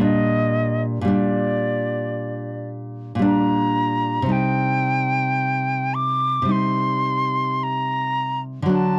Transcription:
Already playing: A#2 G3
0.01 D4 D#5
1.01 A#2 G3
1.08 D4 D5
3.15 A#2
3.19 G3 D4
3.26 A#5
4.22 C3 G3
4.29 D#4 G5
5.94 D6
6.42 C3 G3
6.49 D#4 C6
7.63 A#5
8.62 D3 F#3
8.69 D4 A5

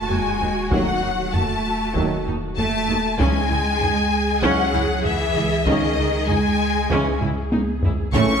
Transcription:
Already playing: D#1 F#4, impact
0.09 D#2 F#3 G#3 G#5, taiko low
0.40 D#2 D#4
0.71 D#2 D#3 F#3 A3 D#4 F#5, taiko
1.01 D#2 D#4
1.33 D#2 A3 A5, taiko low
1.95 D#2 D#3 F#3 A3 D#4, taiko
2.26 D#2 D#4, taiko low
2.57 D#2 A3 A5, taiko low
2.88 D#2 D#4
3.18 C#2 C#3 E3 G#3 C#4 D#4 G#4 G#5, taiko
3.50 C#2 E4
3.81 C#2 D#4, taiko low
4.42 C#2 C#3 E3 F#3 G#3 C#4 D#4 F#5, taiko
4.74 C#2 E4, taiko low
5.04 C#2 E3 E4 E5, taiko low
5.36 C#2 E4
5.65 C#2 C#3 D#3 G#3 C#4 D#4 D#5, taiko
5.98 C#2 D#4
6.27 C#2 G#3 D#4 G#5, taiko low
6.90 C#2 C#3 E3 G#3 C#4 D#4, taiko
7.21 C#2 E4, taiko low-mid
7.52 C#2 D#4, taiko high
7.83 C#2 E4, taiko low
8.13 A1 C#3 E3 A3 C#4 A4 C#6, taiko

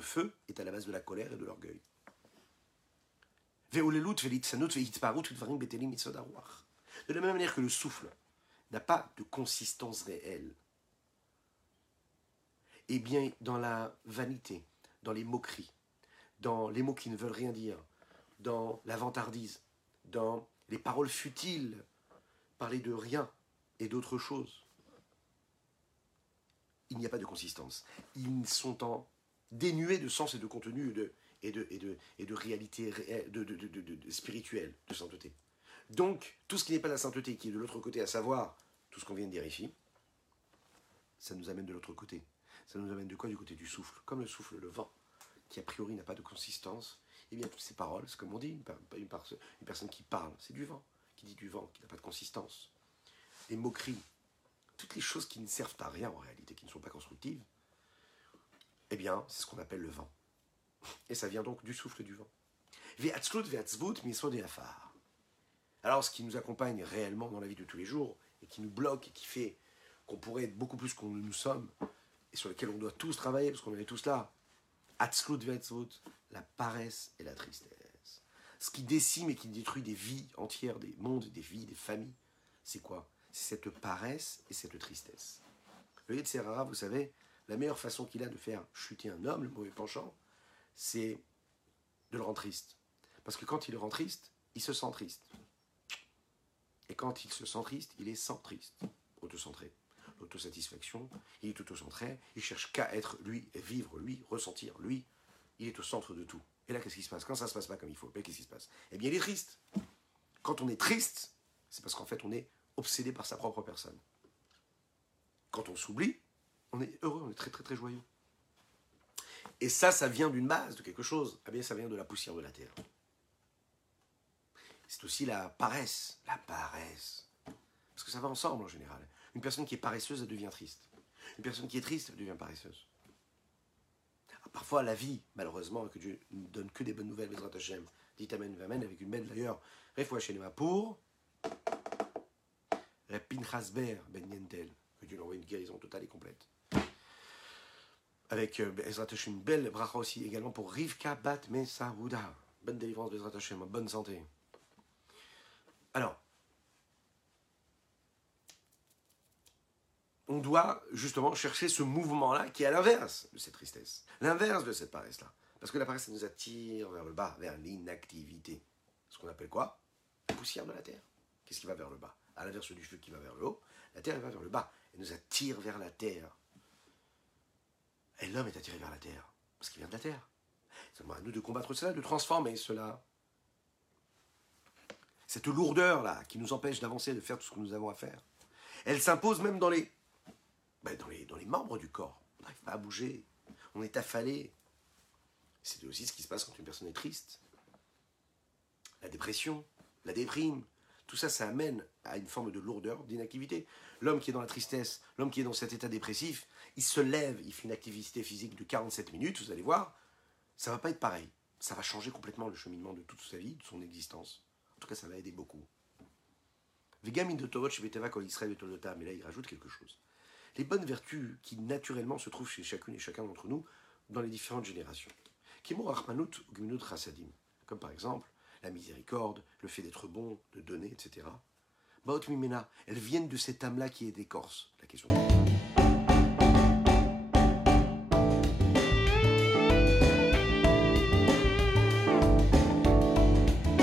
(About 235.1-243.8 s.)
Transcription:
Already playing: E3 A3 D4 E4
235.15 D4, ride
235.30 G2, kick, hi-hat pedal, low conga
235.47 ride, high conga
235.76 G1 D4 F#4 G4, kick, snare, high conga
236.08 G1 D4 F#4 G4, kick, snare, high conga
236.38 G1 D4 F#4 G4, kick, snare, high conga
236.54 G1 D4 F#4 G4, kick, snare, high conga
236.85 G1 D4 F#4 G4, kick, snare, high conga
237.33 G1 D4 F#4 G4, kick, snare, high conga
237.66 G1 D4 F#4 G4, kick, snare, high conga
238.11 A1 E3 A3 D4 E4 G4, kick, ride
238.29 snare
238.43 kick, hi-hat pedal, ride
238.60 F#2 E3 A3 D4 G4, ride
238.75 D4 G4, muted fretless electric bass stroke, snare, ride
238.91 A1 D4 G4
239.06 A4, kick, hi-hat pedal, ride
239.23 A2 D4, ride
239.38 ride
239.54 E3 A3 D4 G4
239.70 G1 E4 B4, kick, hi-hat pedal, ride
239.87 snare, ride
240.00 E2 E3 A3 D4 E4, snare, ride
240.19 D4
240.32 A1 G4, hi-hat pedal, ride
240.49 E3 A3 D4 G4
240.63 A1 E3 A3 D4 E4, kick, ride
240.96 kick, hi-hat pedal, ride
241.12 F#2 E3 A3 D4 G4, ride
241.27 D4, muted fretless electric bass stroke, snare, ride
241.44 A1 D4 G4
241.59 kick, hi-hat pedal, ride
241.75 A2 D4, ride
241.90 ride
242.07 E3 A3 D4 G4
242.22 G1 E4, kick, hi-hat pedal, ride
242.39 ride
242.52 E2 E3 A3 D4 G4 A5, snare, ride
242.70 D4
242.85 G1 E3 A3 D4 F#4 D5, kick, hi-hat pedal, ride
243.01 ride
243.16 G1 E4, ride
243.34 snare
243.48 kick, hi-hat pedal, ride
243.64 E2 E3 A3 D4 E4, ride
243.79 D4 F#4, muted fretless electric bass stroke, snare, ride

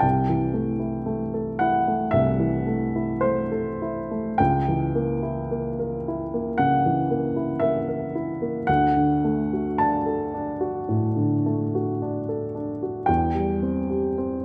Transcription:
0.00 C2 G5
0.29 E3
0.54 A3
0.80 E4
1.06 A3
1.34 A4
1.59 E4 F#5
1.88 A3
2.11 C2 E5
2.40 E3
2.67 A3
2.96 E4
3.21 A3 C5
3.52 A4
3.82 E4
4.11 A3
4.38 C#2 G5
4.68 E3
4.95 A#3
5.23 E4
5.51 A#3
5.79 A#4
6.08 E4
6.34 A#3
6.58 C#3 F#5
6.86 E3
7.10 A#3
7.36 E4
7.60 A#3 E5
7.88 A#4
8.15 E4
8.42 A#3
8.67 D2 F#5
8.97 D3
9.24 A3
9.53 F#4
9.78 D4 A5
10.06 A4
10.34 D4
10.61 F#4
10.89 A2
11.16 D3
11.46 A3
11.75 F#4
12.02 D4
12.29 A4
12.55 D4
12.83 F#4
13.06 E2 G5
13.34 G3
13.62 C4
13.90 G4
14.18 C4

